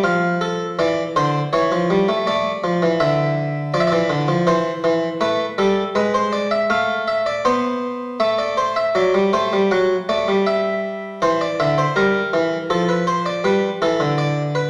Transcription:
0.04 F3 F5
0.41 A4
0.79 E3 D5
1.16 D3 C5
1.53 E3 C#5
1.72 F3
1.90 G3
2.09 A3
2.27 A3 D5
2.64 F3
2.82 E3
3.00 D3 E5
3.74 F3 D5
3.80 E5
3.87 D5
3.92 E3
4.10 D3
4.28 F3
4.47 E3 C5
4.84 E3
5.21 A3 B4
5.58 G3 A4
5.95 G#3 B4
6.14 C5
6.33 D5
6.51 E5
6.70 A3 F5
7.08 E5
7.26 D5
7.45 B3 C5
8.20 A3 E5
8.38 D5
8.57 C5
8.76 E5
8.95 F#3 D5
9.14 G3
9.33 A3 C5
9.53 G3
9.71 F#3 F#5
10.09 A3 D5
10.28 G3
10.47 E5
11.22 E3 C5
11.41 D5
11.60 D3 E5
11.78 C5
11.96 G3 A#4
12.33 E3
12.70 F3 A4
12.89 B4
13.07 C5
13.26 D5
13.44 G3 B4
13.82 E3 A4
14.00 D3
14.18 D5
14.55 B4

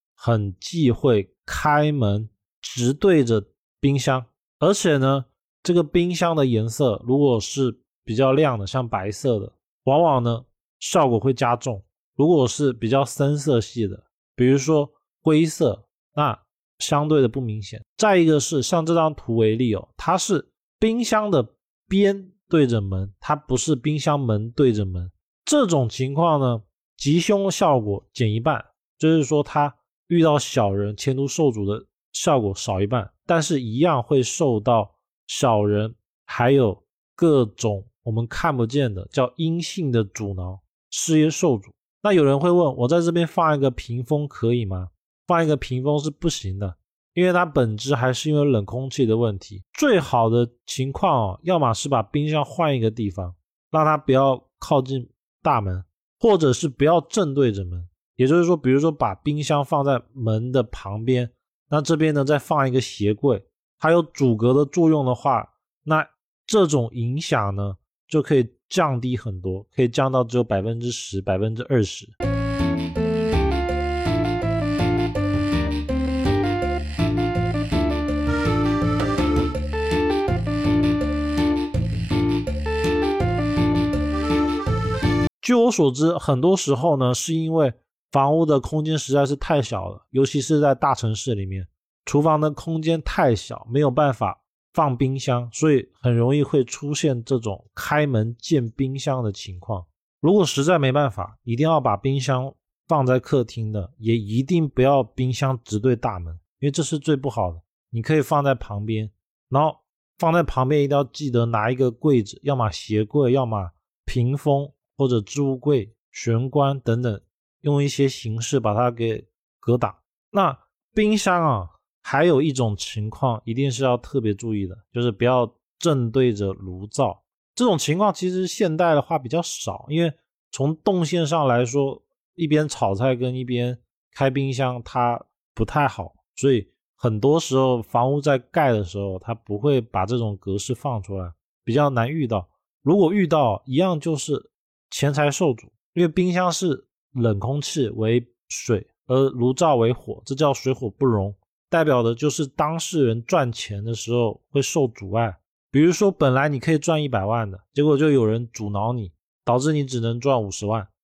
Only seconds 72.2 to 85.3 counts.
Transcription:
72.22 A1 C#4, cowbell, long guiro
72.59 E2 C#4 E4 A4, cowbell, high conga, short guiro
72.77 short guiro
72.96 E2 A3, cowbell, long guiro
73.32 C#2 C#4 E4 G4 A4, cowbell, high conga, low conga, short guiro
73.51 F4, short guiro
73.69 D2, cowbell, long guiro
74.05 A1 D4 E4 F4 A4, cowbell, high conga, short guiro
74.24 F4, short guiro
74.42 A1 E4, cowbell, long guiro
74.62 D4
74.78 A1 D4 F4 A4, cowbell, high conga, low timbale, short guiro
74.98 F4, short guiro
75.15 G1 D4, cowbell, long guiro
75.34 low conga
75.52 D2 D4 G4 A#4, cowbell, high conga, short guiro
75.71 short guiro
75.89 D2 C4, cowbell, long guiro
76.08 C4
76.25 G1 D4 G4 A#4, cowbell, high conga, low conga, low timbale, short guiro
76.44 F4, short guiro
76.62 D2, cowbell, long guiro
76.98 A1 D4 E4 F4 A4, cowbell, high conga, short guiro
77.17 F4, short guiro
77.35 A1, cowbell, high conga, long guiro
77.54 D4
77.71 D2 D4 E4 F4 A4, cowbell, high conga, low timbale, short guiro
77.90 D4, short guiro
78.08 D2, cowbell, long guiro
78.27 A#4, low conga
78.44 A1 D4 F4 A4, cowbell, high conga, short guiro
78.63 G4, short guiro
78.81 A1 A4, cowbell, high conga, long guiro
79.00 G4, high conga, high timbale
79.18 D2 D4 F4 A4, cowbell, high conga, high timbale, short guiro
79.36 low conga, low timbale, short guiro
79.55 D2, cowbell, high conga, long guiro
79.73 A4
79.91 D4 F4 A4, high conga, short guiro
80.10 G4, short guiro
80.28 A1 F4, cowbell, high conga, low conga, long guiro
80.47 D4
80.64 A1 D4 F4 A4, high conga, low timbale, short guiro
80.83 D4, high conga, short guiro
81.01 D2, cowbell, high conga, long guiro
81.37 D4 F4 A4, high conga, short guiro
81.56 short guiro
81.74 A1, cowbell, high conga, low conga, long guiro
81.93 high conga
82.10 A1 D4 F4 A4, high conga, low timbale, short guiro
82.29 short guiro
82.47 D2, cowbell, high conga, long guiro
82.66 A4
82.84 D4 F4 A4, high conga, short guiro
83.02 G4, short guiro
83.20 A1 F4, cowbell, high conga, low conga, long guiro
83.38 D4
83.56 A1 D4 F4 A4, high conga, low timbale, short guiro
83.75 D4, high conga, short guiro
83.93 D2, cowbell, high conga, low conga, long guiro
84.12 G4
84.22 A4
84.29 D4 F4 A4, high conga, short guiro
84.48 short guiro
84.58 G4
84.66 A1 A4, cowbell, high conga, low conga, long guiro
84.85 high conga
84.94 C5
85.02 A1 D4 F4 A4 D5, high conga, low conga, low timbale, short guiro
85.21 high conga, short guiro

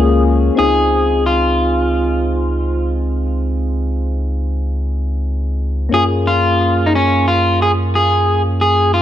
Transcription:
Already playing: C#2 A#3 C#4 F4 G#4
0.55 C4 D#4 G#4
0.59 C#2 F4 G#4
1.26 F4
5.89 F#2 A#3 C#4
5.94 F4 G#4
6.27 F4
6.86 D#4
6.95 C#4
7.28 F4
7.62 G#4
7.95 G#4
8.61 G#4
8.94 F4

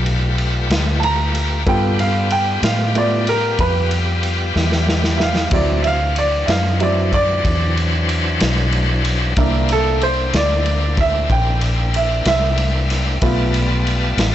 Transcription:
Already playing: B1 A3 F4 G4 B4
0.06 ride
0.38 ride
0.70 D2, snare, ride
1.00 A5, ride
1.04 A#5
1.35 ride
1.66 G2 G3 B3 F4 G4 A4 G5, kick, ride
1.99 F5, ride
2.30 G5, ride
2.63 A2 F5, snare, ride
2.95 A3 B3 F4 D5, ride
3.27 A#4, ride
3.59 F2 B4, kick, ride
3.91 ride
4.23 ride
4.56 E2, snare
4.72 snare
4.89 snare
5.04 snare
5.18 E5, snare
5.22 F5
5.36 snare
5.51 D2 E3 F#3 C4 D4 E4 C5 D5, kick, ride, splash
5.83 E5, ride
5.87 F5
6.16 D5, ride
6.46 F#2 E5, snare, ride
6.50 F5
6.80 F#3 C4 E4 D5, ride
7.13 D5, kick, snare, ride
7.45 E2, kick, ride
7.77 ride
8.09 ride
8.40 B1, snare, ride
8.72 ride
9.05 ride
9.37 C2 A#3 D4 E4 C5, kick, ride
9.69 A4, ride
10.01 C5, ride
10.33 D2 D5, snare, ride
10.66 ride
10.97 E5, kick, snare, ride
11.30 A#1 G5, kick, ride
11.61 ride
11.94 E5, ride
12.25 C2 E5, snare, ride
12.58 ride
12.90 snare, ride
13.22 B1 G3 A3 B3 F4 A5, kick, ride
13.54 ride
13.87 ride
14.17 A1, snare, ride

